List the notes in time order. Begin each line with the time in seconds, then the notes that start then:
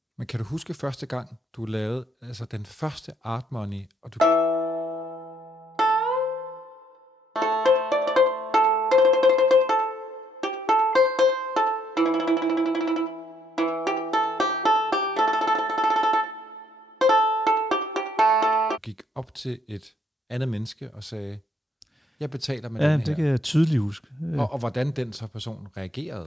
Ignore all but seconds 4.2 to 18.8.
Already playing: A3
4.21 E3 E5
5.79 A4
6.15 C5
7.36 A3
7.42 A4
7.65 C5
7.92 D5
8.07 D5
8.16 C5
8.54 A4
8.91 C5
8.98 C5
9.05 C5
9.13 C5
9.23 C5
9.29 C5
9.38 C5
9.51 C5
9.69 A4
10.43 G4
10.69 A4
10.95 C5
11.19 C5
11.56 A4
11.97 E3 E4
12.06 E4
12.14 E4
12.20 E4
12.27 E4
12.37 E4
12.42 E4
12.50 E4
12.57 E4
12.66 E4
12.75 E4
12.81 E4
12.87 E4
12.96 E4
13.58 E3 E4
13.87 G4
14.13 A4
14.40 G4
14.65 A4
14.92 G4
15.16 A3 A4
15.28 A4
15.33 A4
15.41 A4
15.47 A4
15.55 A4
15.70 A4
15.78 A4
15.84 A4
15.90 A4
15.96 A4
16.03 A4
16.13 A4
17.01 C5
17.09 A4
17.47 A4
17.71 G4
17.96 G4
18.19 A3 A4
18.42 A4
18.70 G4